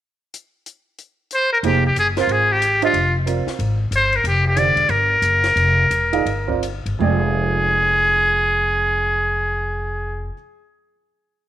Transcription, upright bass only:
1.63 1.94 F1 medium
1.95 2.26 F#1 medium
2.27 2.90 G#1 medium
2.93 3.43 F1 medium
3.46 muted upright bass stroke soft
3.59 3.89 G#1 medium
3.91 4.22 G1 medium
4.24 4.73 F1 medium
4.76 4.88 E1 medium
4.89 5.20 G1 medium
5.22 5.54 F#1 medium
5.56 5.88 F1 medium
5.91 6.24 E1 medium
6.25 6.82 G1 medium
6.86 7.00 G1 medium
7.00 10.28 F1 medium

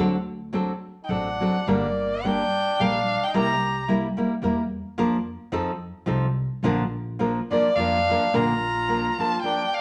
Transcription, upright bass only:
0.00 0.70 D2 medium
1.09 1.46 A1 medium
1.67 2.40 G1 medium
2.79 3.15 A#1 medium
3.34 4.05 C2 medium
4.43 4.78 E2 medium
4.98 5.34 F2 medium
5.52 5.88 F2 medium
6.07 6.44 C2 medium
6.63 7.37 A#1 medium
7.76 8.13 F2 medium
8.34 9.06 A#1 medium

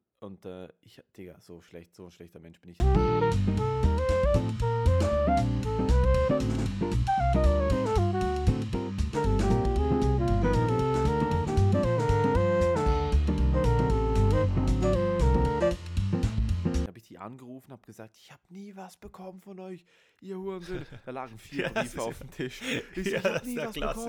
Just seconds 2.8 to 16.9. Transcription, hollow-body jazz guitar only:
2.95 3.29 D#3 medium
2.95 3.29 G3 medium
2.95 3.30 D4 medium
2.95 3.30 F4 medium
3.47 3.57 G3 medium
3.47 3.57 A#3 medium
3.47 3.57 D#4 medium
3.84 3.97 G3 medium
3.84 3.97 A#3 medium
3.84 3.97 D#4 medium
4.35 4.48 F3 medium
4.35 4.48 C4 medium
4.35 4.48 D#4 medium
4.35 4.49 A4 medium
5.27 5.61 G3 medium
5.27 5.62 C4 medium
5.27 5.62 D4 medium
5.79 5.88 G3 medium
5.79 5.88 C4 medium
5.79 5.89 D#4 medium
6.29 6.64 D3 medium
6.29 6.64 A3 medium
6.29 6.64 C4 medium
6.29 6.65 F#4 medium
6.81 6.91 G3 medium
6.81 6.91 D4 medium
6.81 6.91 F4 medium
6.81 6.92 A#4 medium
7.34 7.68 G3 medium
7.34 7.68 D4 medium
7.34 7.68 F4 medium
7.34 7.69 A#4 medium
7.71 7.84 G3 medium
7.71 7.84 C4 medium
7.71 7.84 D#4 medium
8.48 8.61 D3 medium
8.48 8.61 A3 medium
8.48 8.61 C4 medium
8.48 8.61 F#4 medium
8.73 8.86 G3 medium
8.73 8.87 C4 medium
8.73 8.87 F4 medium
8.73 8.87 A#4 medium
9.50 9.64 G3 medium
9.50 9.64 C4 medium
9.50 9.64 F4 medium
9.50 9.64 A#4 medium
9.91 10.01 D3 medium
9.91 10.01 G#3 medium
9.91 10.01 C4 medium
9.91 10.01 F4 medium
10.43 10.78 F3 medium
10.43 10.78 B3 medium
10.43 10.78 D#4 medium
11.21 11.56 D#3 medium
11.21 11.56 A#3 medium
11.21 11.56 D4 medium
11.73 11.82 G#3 medium
11.73 11.83 C4 medium
11.73 11.83 D4 medium
12.24 12.34 G#3 medium
12.24 12.34 C4 medium
12.24 12.34 D4 medium
13.28 13.62 D#3 medium
13.28 13.63 G3 medium
13.28 13.63 A#3 medium
13.28 13.63 D4 medium
13.79 13.89 D3 medium
13.79 13.89 F#3 medium
13.79 13.89 C4 medium
13.79 13.89 D#4 medium
14.56 14.91 D3 medium
14.56 14.91 F#3 medium
14.56 14.92 C4 medium
14.56 14.91 D#4 medium
15.35 15.44 F3 medium
15.35 15.45 A#3 medium
15.35 15.45 C4 medium
16.13 16.22 F3 medium
16.13 16.22 A#3 medium
16.13 16.23 C4 medium
16.65 16.86 F3 medium
16.65 16.86 A#3 medium
16.65 16.86 C4 medium

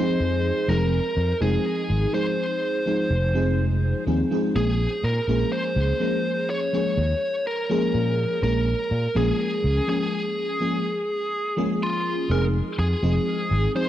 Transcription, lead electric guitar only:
0.00 0.72 C5 medium
0.69 1.41 A#4 loud
1.42 2.14 G#4 medium
2.14 4.04 C5 medium
4.56 5.06 G#4 loud
5.04 5.52 A#4 loud
5.52 6.50 C5 loud
6.50 7.47 C#5 loud
7.47 8.42 A#4 loud
8.43 9.18 A#4 loud
9.17 9.88 G#4 loud
9.89 11.88 G#4 loud
11.83 12.32 F4 medium
12.31 12.44 A#4 loud
12.79 13.71 G#4 medium
13.76 13.88 C5 loud

